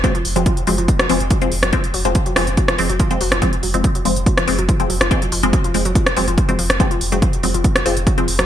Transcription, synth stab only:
X:1
M:4/4
L:1/16
Q:1/4=142
K:Fphr
V:1 name="Synth stab" clef=bass
[F,A,C] z2 [F,A,C]2 z [F,A,C] z3 [F,A,C] z2 [F,A,C] z2 | [F,A,C] z2 [F,A,C]2 z [F,A,C] z3 [F,A,C] z2 [F,A,C] z2 | [F,A,C] z2 [F,A,C]2 z [F,A,C] z3 [F,A,C] z2 [F,A,C] z2 | [F,A,C] z2 [F,A,C]2 z [F,A,C] z3 [F,A,C] z2 [F,A,C] z2 |
[F,A,C] z2 [F,A,C]2 z [F,A,C] z3 [F,A,C] z2 [F,A,C] z2 |]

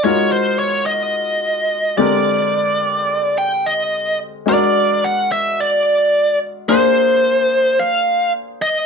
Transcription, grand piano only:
X:1
M:4/4
L:1/8
Q:1/4=108
K:Bbmix
V:1 name="Grand piano"
[A,EF_GB]6- [A,EFGB] [D,A,C=GB]- | [D,A,CGB]6- [D,A,CGB] z | [A,_D=D^FB]8 | [B,DAc]8 |]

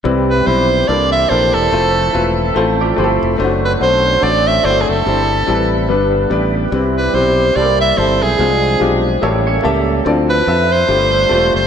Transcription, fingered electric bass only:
X:1
M:4/4
L:1/8
Q:"Swing" 1/4=144
K:C
V:1 name="Fingered electric bass" clef=bass
C,,2 B,,,2 C,,2 _B,,, E,,, | F,,,2 E,,,2 A,,,2 G,,, F,,, | ^F,,,2 B,,,2 A,,,2 G,,, F,,, | G,,,2 A,,,2 G,,,2 A,,,2 |
C,,2 B,,,2 C,,2 G,,, B,,, | C,,2 B,,,2 A,,,2 ^C,,2 | D,,2 F,,2 G,,,2 E,,, ^F,,, |]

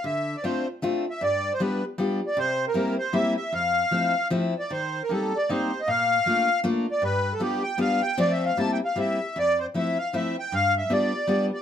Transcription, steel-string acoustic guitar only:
X:1
M:3/4
L:1/8
Q:"Swing" 1/4=155
K:F
V:1 name="Steel-string acoustic guitar"
D,2 [A,CDF] z [A,CDF] z | G,,2 [G,=B,DF] z [G,B,DF] z | C,2 [G,B,CE] z [G,B,CE] z | F,,2 [F,A,CE] z [F,A,CE] z |
_E,2 [G,B,C_E] z [G,B,CE] z | B,,2 [A,B,DF] z [A,B,DF] z | G,,2 [G,=B,DF] z [G,B,DF] z | [F,A,CF]2 [G,B,CE] z [G,B,CE] z |
F,,2 [F,A,CE] z [F,A,CE] z | G,,2 [G,=B,DF] z [G,B,DF] z |]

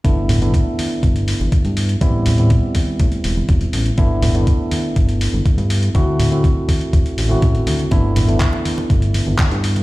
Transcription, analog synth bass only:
X:1
M:4/4
L:1/16
Q:1/4=122
K:G
V:1 name="Analog synth bass" clef=bass
G,,,4- G,,, z3 G,,,3 G,,, z G,,3 | A,,,4- A,,, z3 A,, E,,, E,,, z E,,, z A,,, z | G,,,4- G,,, z3 G,,,3 G,,, z G,,3 | D,,4- D,, z3 D,,, A,,, A,,, z A,,, z D,, z |
G,,,4- G,,, z3 G,,,3 G,,, z G,,3 |]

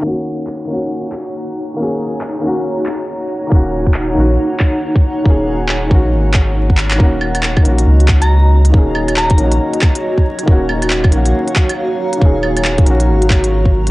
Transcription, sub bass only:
X:1
M:4/4
L:1/8
Q:"Swing 16ths" 1/4=138
K:Ebm
V:1 name="Sub bass" clef=bass
z8 | z8 | E,,,3 B,,, z4 | E,,,3 B,,, A,,,4 |
E,,,3 B,,, D,,4 | E,,,3 B,,, z4 | E,,,3 B,,, z4 | E,,,3 B,,, A,,,4 |]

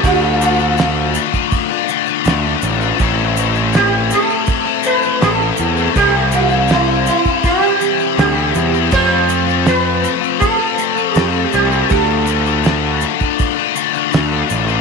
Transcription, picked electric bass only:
X:1
M:4/4
L:1/8
Q:1/4=81
K:Dm
V:1 name="Picked electric bass" clef=bass
D,,4 z2 D,, A,,, | A,,,4 z2 A,,, E,, | C,,4 z2 D,, E,, | F,,4 z2 F,, C,, |
D,,4 z2 D,, A,,, |]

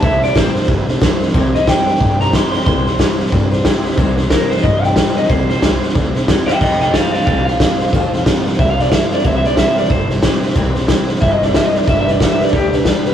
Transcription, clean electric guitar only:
X:1
M:4/4
L:1/8
Q:"Swing" 1/4=182
K:C
V:1 name="Clean electric guitar"
e d c2 z4 | z _e g3 _b c' c' | c'4 z4 | z2 _B c _e g2 e |
c c2 z4 [eg] | [_eg] [eg] [Af] [Af] [Af] f3- | f3 z (3e f d (3e f d | (3e e d (3e e d c z3 |
z4 (3e _e d (3=e _e d | (3e e d (3e e d G z3 |]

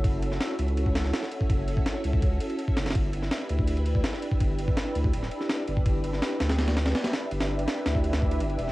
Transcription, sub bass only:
X:1
M:4/4
L:1/8
Q:1/4=165
K:Glyd
V:1 name="Sub bass" clef=bass
F,,,2 z C,,3 z2 | F,,,2 z C,, C,, z2 F,,, | G,,,2 z D,,3 z2 | G,,,2 z D,, D,,, z2 G,,, |
G,,,2 z D,,3 z2 | G,,,2 z D,,3 G,,, E,,, |]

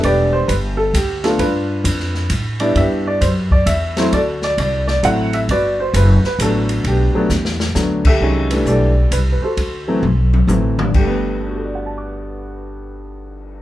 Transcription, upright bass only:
X:1
M:3/4
L:1/8
Q:"Swing" 1/4=132
K:G
V:1 name="Upright bass" clef=bass
E,,,2 G,,,2 D,,2 | G,,2 =F,,2 A,,2 | G,,2 F,,2 E,,2 | D,,2 C,,2 A,,,2 |
G,,,2 F,,, z A,,,2 | B,,, z E,,2 D,,2 | C,,2 B,,,2 C,, z | D,,2 B,,,2 A,,,2 |
G,,,6- | G,,,6 |]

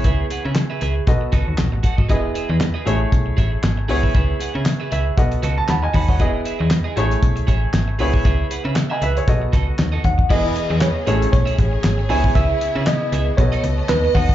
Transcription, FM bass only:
X:1
M:4/4
L:1/16
Q:"Swing 16ths" 1/4=117
K:E
V:1 name="FM bass" clef=bass
C,,2 z C,2 z C,,2 B,,, z C,, D,, B,,, A,,, z G,,, | E,,,2 z E,,2 z A,,,2 B,,,2 A,,,2 G,,,2 C,,2 | C,,2 z C,2 z C,,2 B,,,2 C,,2 D,,2 D,,2 | E,,,2 z E,,2 z A,,,2 B,,,2 A,,,2 G,,,2 C,,2 |
C,,2 z C,2 z C,,2 B,,,2 C,,2 D,,2 D,,2 | E,,,2 z E,,2 z A,,,2 B,,,2 A,,,2 G,,,2 C,,2 | C,,2 z C,2 z C,,2 B,,,2 C,,2 D,,2 D,,2 |]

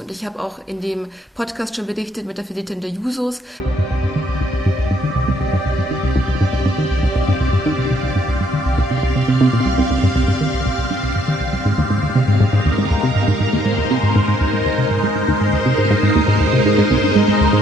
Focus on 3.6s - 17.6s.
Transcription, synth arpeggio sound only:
X:1
M:4/4
L:1/16
Q:1/4=120
K:Cm
V:1 name="Synth arpeggio sound" clef=bass
C,, G,, C,, G,, E, C,, C,, C,, G,, C,, G,, E, C,, C,, C,, G,, | C,, G,, E, C,, C,, C,, G,, C,, G,, E, C,, C,, C,, G,, C,, G,, | E, C,, C,, C,, G,, C,, G,, E, C,, C,, C, C,, C, C, C, B,, | C,, C,, C,, G,, C,, G,, E, C,, C,, C,, G,, C,, G,, E, C,, C,, |
A,, E,, A,, E,, C, A,, A,, A,, E,, A,, E,, C, A,, A,, A,, E,, | A,, E,, C, A,, A,, A,, E,, A,, E,, C, A,, A,, A,, E,, A,, E,, | C, A,, A,, A,, E,, A,, E,, C, A,, A,, C,, G,, A,, A,, D,, A,, |]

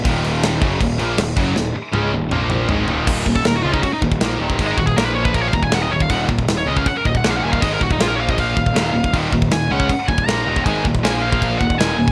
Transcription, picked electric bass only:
X:1
M:4/4
L:1/8
Q:1/4=158
K:Ebm
V:1 name="Picked electric bass" clef=bass
E,,,3 G,,, E,,, B,,, E,,, G,,, | E,,, z D,, E,,, B,,,2 A,,, E,,, | E,,, E,,, E,,, D,, z E,,, B,,, E,,, | A,,, E,,, B,,,3 E,,, E,,, E,,, |
E,,, E,,, E,,, D,, z E,,, B,,, E,,, | A,,, E,,, B,,,3 E,,, E,,, E,,, | E,,, E,,, E,,, D,, z E,,, B,,, E,,, | A,,, E,,, B,,,3 E,,, E,,, E,,, |]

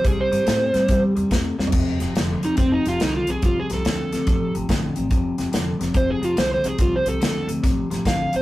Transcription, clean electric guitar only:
X:1
M:4/4
L:1/8
Q:"Swing" 1/4=142
K:Fmix
V:1 name="Clean electric guitar" clef=bass
[C,G,] [C,G,] [C,A,] [C,G,] [C,G,] [C,G,] [C,A,] [C,G,] | [F,,C,] [F,,C,] [F,,D,] [F,,C,] [F,,C,] [F,,C,] [F,,D,] [F,,C,] | [F,,C,] [F,,C,] [F,,D,] [F,,C,] [F,,C,] [F,,C,] [F,,D,] [F,,C,] | [F,,C,] [F,,C,] [F,,D,] [F,,C,] [F,,C,] [F,,C,] [F,,D,] [F,,C,] |
[F,,C,] [F,,C,] [F,,D,] [F,,C,] [F,,C,] [F,,C,] [F,,D,] [F,,C,] |]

